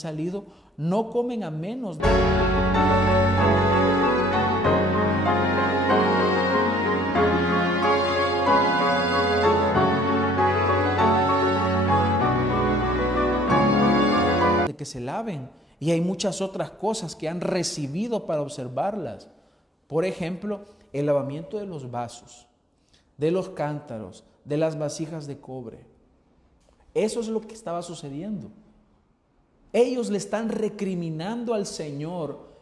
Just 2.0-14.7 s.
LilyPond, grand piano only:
\new Staff \with { instrumentName = "Grand piano" } { \time 4/4 \key fis \minor \tempo 4 = 96 << { <cis' a' cis''>4 <fis'' a''>4 <gis' gis''>4. <fis' fis''>8 | <dis' bis' dis''>4 <eis' eis''>4 <fis' dis'' fis''>4. r8 | <eis' cis'' eis''>4 <cis'' gis'' cis'''>4 <b' gis'' b''>4. <a' a''>8 | <fis' cis'' fis''>4 <gis' gis''>4 <a' fis'' a''>4. <gis' gis''>8 |
<fis' d'' fis''>2 <cis'' gis'' cis'''>4. <b' b''>8 | } \\ { fis,16 cis16 fis16 cis'16 a'16 fis'16 cis''16 a''16 cis''16 a''16 cis''16 a'16 cis'16 fis16 cis16 fis16 | fis,16 fis16 gis16 bis16 gis'16 bis16 bis'16 gis''16 bis'16 gis''16 bis'16 gis'16 bis16 gis16 fis16 gis16 | eis,16 eis16 gis16 cis'16 gis'16 cis'16 cis''16 gis''16 cis''16 gis''16 cis''16 gis'16 cis'16 gis16 eis16 gis16 | fis,16 cis16 a16 cis'16 fis'16 a'16 cis''16 fis''16 cis''16 fis''16 cis''16 fis'16 cis'16 a16 cis16 a16 |
b,,16 fis,16 b16 d'16 fis'16 b'16 d''16 fis''16 cis,16 gis,16 b16 d'16 eis'16 b'16 d''16 eis''16 | } >> }